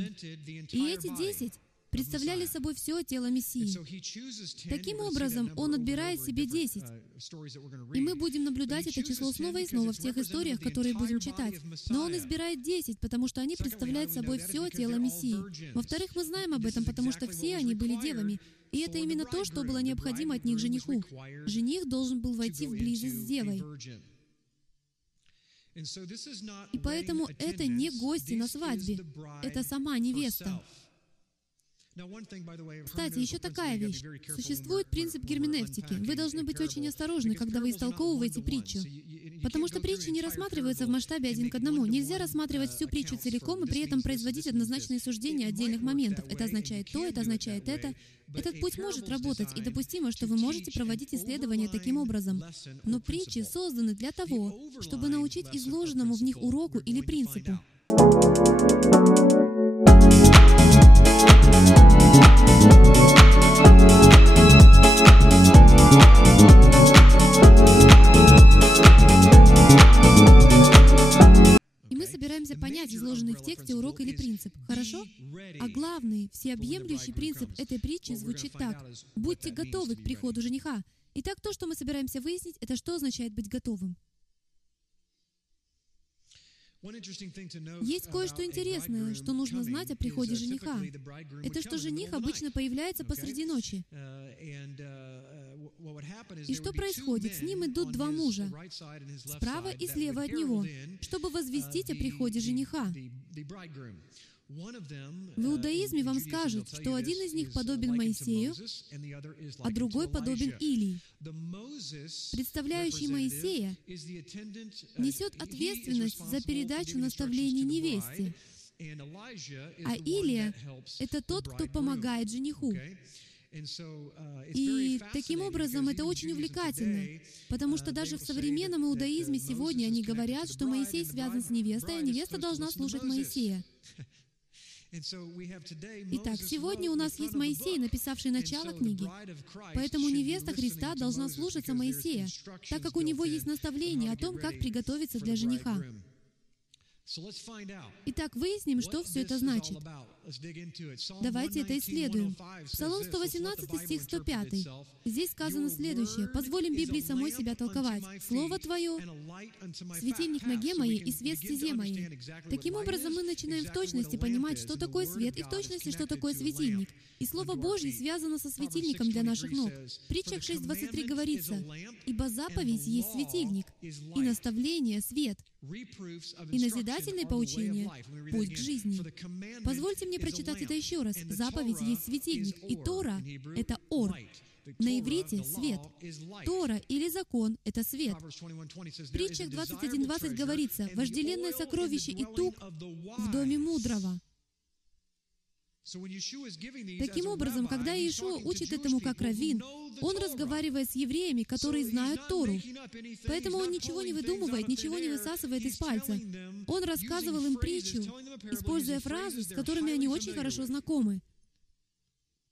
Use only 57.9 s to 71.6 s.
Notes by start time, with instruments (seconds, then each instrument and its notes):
57.97 reed electric piano C#2 F3 A3 B3 D4 G#4, clean electric guitar A3 D4 F4 B4, violin section F4 B4 C#5 D5, closed hi-hat
58.12 closed hi-hat
58.22 closed hi-hat
58.35 closed hi-hat
58.46 closed hi-hat
58.59 closed hi-hat
58.69 closed hi-hat
58.83 closed hi-hat
58.92 reed electric piano F#3 B3 D4 A4 C#5, clean electric guitar A3 D4 F#4 C#5, violin section B4, closed hi-hat
59.06 closed hi-hat
59.17 closed hi-hat
59.30 closed hi-hat
59.86 fingered electric bass F#2, reed electric piano F#3 A3 C#4 E4 G#4, clean electric guitar A3 C#4 E4 G#4, violin section A3 E4 G#5, kick, closed hi-hat, cabasa
60.01 closed hi-hat, cabasa
60.11 open hi-hat
60.24 fingered electric bass F#1, clean electric guitar C#4 E4 G#4, closed hi-hat, cabasa
60.34 clean electric guitar A3 C#4 E4 G#4, kick, clap, closed hi-hat, cabasa
60.47 clean electric guitar C#4 E4 G#4, closed hi-hat, cabasa
60.58 fingered electric bass E2, clean electric guitar A3 C#4 E4 G#4, open hi-hat
60.71 fingered electric bass C#2, closed hi-hat, cabasa
60.82 kick, closed hi-hat, cabasa
60.95 fingered electric bass F#1, closed hi-hat, cabasa
61.05 clean electric guitar A3 C#4 E4 G#4, open hi-hat
61.19 closed hi-hat, cabasa
61.29 clean electric guitar A3 C#4 E4 G#4, kick, clap, closed hi-hat, cabasa
61.42 fingered electric bass C#2, closed hi-hat, cabasa
61.52 fingered electric bass F#2, clean electric guitar A3 C#4 E4 G#4, open hi-hat
61.66 clean electric guitar C#4 E4 G#4, closed hi-hat, cabasa
61.75 fingered electric bass C#2, reed electric piano F3 A3 B3 D4 G#5, clean electric guitar F3 B3 D4 A4, violin section F5 B5, kick, closed hi-hat, cabasa
61.90 closed hi-hat, cabasa
62.00 open hi-hat
62.13 fingered electric bass C#3, clean electric guitar B3 D4 A4, closed hi-hat, cabasa
62.23 clean electric guitar F3 B3 D4 A4, kick, clap, closed hi-hat, cabasa
62.36 clean electric guitar B3 D4 A4, closed hi-hat, cabasa
62.47 fingered electric bass B1, clean electric guitar F3 B3 D4 A4, open hi-hat
62.60 fingered electric bass G#2, clean electric guitar B3 D4 A4, closed hi-hat, cabasa
62.70 reed electric piano D3 F#3 B3 A4 C#5, clean electric guitar F#3 C#4 D4 A4, violin section A3 C#6, kick, closed hi-hat, cabasa
62.84 fingered electric bass B1, closed hi-hat, cabasa
62.94 fingered electric bass B2, clean electric guitar F#3 C#4 D4 A4, open hi-hat
63.08 closed hi-hat, cabasa
63.18 clean electric guitar F#3 C#4 D4 A4, kick, clap, closed hi-hat, cabasa
63.31 closed hi-hat, cabasa
63.41 clean electric guitar F#3 C#4 D4 A4, open hi-hat
63.55 clean electric guitar C#4 D4 A4, closed hi-hat, cabasa
63.64 fingered electric bass F#2, reed electric piano F#3 A3 C#4 E4 G#4, clean electric guitar A3 C#4 E4 G#4, violin section G#5 E6, kick, closed hi-hat, cabasa
63.79 closed hi-hat, cabasa
63.89 open hi-hat
64.02 fingered electric bass F#1, clean electric guitar C#4 E4 G#4, closed hi-hat, cabasa
64.12 clean electric guitar A3 C#4 E4 G#4, kick, clap, closed hi-hat, cabasa
64.25 clean electric guitar C#4 E4 G#4, closed hi-hat, cabasa
64.36 fingered electric bass E2, clean electric guitar A3 C#4 E4 G#4, open hi-hat
64.49 fingered electric bass C#2, clean electric guitar C#4 E4 G#4, closed hi-hat, cabasa
64.60 kick, closed hi-hat, cabasa
64.73 fingered electric bass F#1, closed hi-hat, cabasa
64.83 clean electric guitar A3 C#4 E4 G#4, open hi-hat
64.97 closed hi-hat, cabasa
65.06 clean electric guitar A3 C#4 E4 G#4, kick, clap, closed hi-hat, cabasa
65.20 fingered electric bass C#2, closed hi-hat, cabasa
65.30 fingered electric bass F#2, clean electric guitar A3 C#4 E4 G#4, open hi-hat
65.43 clean electric guitar C#4 E4 G#4, closed hi-hat, cabasa
65.53 fingered electric bass C#2, reed electric piano F3 A3 B3 D4 G#5, clean electric guitar F3 B3 D4 A4, violin section B4 F5 D6, kick, closed hi-hat, cabasa
65.68 closed hi-hat, cabasa
65.78 open hi-hat
65.91 fingered electric bass C#3, clean electric guitar B3 D4 A4, closed hi-hat, cabasa
66.01 clean electric guitar F3 B3 D4 A4, kick, clap, closed hi-hat, cabasa
66.15 closed hi-hat, cabasa
66.25 fingered electric bass B1, clean electric guitar F3 B3 D4 A4, open hi-hat
66.38 fingered electric bass G#2, clean electric guitar B3 D4 A4, closed hi-hat, cabasa
66.48 reed electric piano D3 F#3 B3 A4 C#5, clean electric guitar F#3 C#4 D4 A4, violin section C#4 C#6, kick, closed hi-hat, cabasa
66.62 fingered electric bass B1, closed hi-hat, cabasa
66.72 fingered electric bass B2, clean electric guitar F#3 C#4 D4 A4, open hi-hat
66.86 closed hi-hat, cabasa
66.96 clean electric guitar F#3 C#4 D4 A4, kick, clap, closed hi-hat, cabasa
67.10 closed hi-hat, cabasa
67.19 clean electric guitar F#3 C#4 D4 A4, open hi-hat
67.32 clean electric guitar C#4 D4 A4, closed hi-hat, cabasa
67.42 fingered electric bass F#2, clean electric guitar E3 A3 C#4 G#4, reed electric piano F#3 A3 C#4 E4 G#4, violin section A3 G#5 E6, kick, closed hi-hat, cabasa
67.57 closed hi-hat, cabasa
67.67 open hi-hat
67.80 fingered electric bass F#1, clean electric guitar A3 C#4 G#4, closed hi-hat, cabasa
67.90 clean electric guitar E3 A3 C#4 G#4, kick, clap, closed hi-hat, cabasa
68.04 closed hi-hat, cabasa
68.14 fingered electric bass E2, clean electric guitar E3 A3 C#4 G#4, open hi-hat
68.27 fingered electric bass C#2, closed hi-hat, cabasa
68.38 kick, closed hi-hat, cabasa
68.51 fingered electric bass F#1, closed hi-hat, cabasa
68.61 clean electric guitar E3 A3 C#4 G#4, open hi-hat
68.75 closed hi-hat, cabasa
68.85 clean electric guitar E3 A3 C#4 G#4, kick, clap, closed hi-hat, cabasa
68.98 fingered electric bass C#2, closed hi-hat, cabasa
69.08 fingered electric bass F#2, clean electric guitar E3 A3 C#4 G#4, open hi-hat
69.22 clean electric guitar A3 C#4 G#4, closed hi-hat, cabasa
69.31 fingered electric bass C#2, reed electric piano F3 A3 B3 D4 G#5, clean electric guitar F3 B3 D4 A4, violin section B4 F5 D6, kick, closed hi-hat, cabasa
69.46 closed hi-hat, cabasa
69.56 open hi-hat
69.69 fingered electric bass C#3, clean electric guitar B3 D4 A4, closed hi-hat, cabasa
69.79 clean electric guitar F3 B3 D4 A4, kick, clap, closed hi-hat, cabasa
69.92 clean electric guitar B3 D4 A4, closed hi-hat, cabasa
70.03 fingered electric bass B1, clean electric guitar F3 B3 D4 A4, open hi-hat
70.16 fingered electric bass G#2, closed hi-hat, cabasa
70.26 reed electric piano D3 F#3 B3 A4 C#5, clean electric guitar F#3 C#4 D4 A4, violin section C#4, kick, closed hi-hat, cabasa
70.40 fingered electric bass B1, closed hi-hat, cabasa
70.50 fingered electric bass B2, clean electric guitar F#3 C#4 D4 A4, open hi-hat
70.64 closed hi-hat, cabasa
70.74 clean electric guitar F#3 C#4 D4 A4, kick, clap, closed hi-hat, cabasa
70.87 closed hi-hat, cabasa
70.97 clean electric guitar F#3 C#4 D4 A4, open hi-hat
71.10 clean electric guitar C#4 D4 A4, closed hi-hat, cabasa
71.20 fingered electric bass F#2, clean electric guitar E3 A3 C#4 G#4, reed electric piano F#3 A3 C#4 E4 G#4, violin section A3 G#5 E6, kick, closed hi-hat, cabasa
71.35 closed hi-hat, cabasa
71.45 open hi-hat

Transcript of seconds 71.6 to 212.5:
И мы собираемся понять изложенный в тексте урок или принцип. Хорошо? А главный, всеобъемлющий принцип этой притчи звучит так. Будьте готовы к приходу жениха. Итак, то, что мы собираемся выяснить, это что означает быть готовым. Есть кое-что интересное, что нужно знать о приходе жениха. Это что жених обычно появляется посреди ночи. Uh, uh, и что происходит? С ним идут два мужа, справа и слева от него, чтобы возвестить о приходе жениха. В иудаизме вам скажут, что один из них подобен Моисею, а другой подобен Илии. Представляющий Моисея несет ответственность за передачу наставлений невесте, а Илия— это тот, кто помогает жениху. И таким образом это очень увлекательно, потому что даже в современном иудаизме сегодня они говорят, что Моисей связан с невестой, а невеста должна слушать Моисея. Итак, сегодня у нас есть Моисей, написавший начало книги. Поэтому невеста Христа должна слушаться Моисея, так как у него есть наставление о том, как приготовиться для жениха. Итак, выясним, что все это значит. Давайте это исследуем. Псалом 118, стих 105. Здесь сказано следующее. «Позволим Библии самой себя толковать. Слово Твое— светильник ноге моей и свет стезе моей». Таким образом, мы начинаем в точности понимать, что такое свет, и в точности, что такое светильник. И Слово Божье связано со светильником для наших ног. В притчах 6.23 говорится, «Ибо заповедь есть светильник, и наставление— свет, и назидательное поучение— путь к жизни. Позвольте мне прочитать это еще раз. Заповедь есть светильник, и Тора— это ор. На иврите— свет. Тора или закон— это свет. В притчах 21.20 говорится, «Вожделенное сокровище и тук в доме мудрого». Таким образом, когда Иешуа учит этому как раввин, он разговаривает с евреями, которые знают Тору. Поэтому он ничего не выдумывает, ничего не высасывает из пальца. Он рассказывал им притчу, используя фразы, с которыми они очень хорошо знакомы.